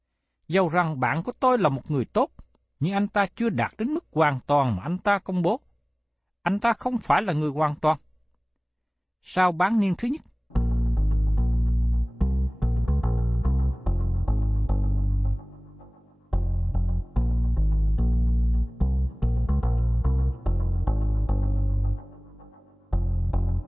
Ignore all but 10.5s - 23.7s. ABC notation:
X:1
M:4/4
L:1/16
Q:"Swing 16ths" 1/4=73
K:Fm
V:1 name="Fingered electric bass" clef=bass
B,,,2 A,,,2 B,,,3 z C,, z B,,, D,, B,,,2 C,, z | F,,,2 A,,,2 G,,,3 z4 z F,,,2 F,,, z | B,,,2 A,,,2 B,,,3 z C,, z B,,, D,, B,,,2 C,, z | F,,,2 A,,,2 G,,,3 z4 z F,,,2 F,,, z |]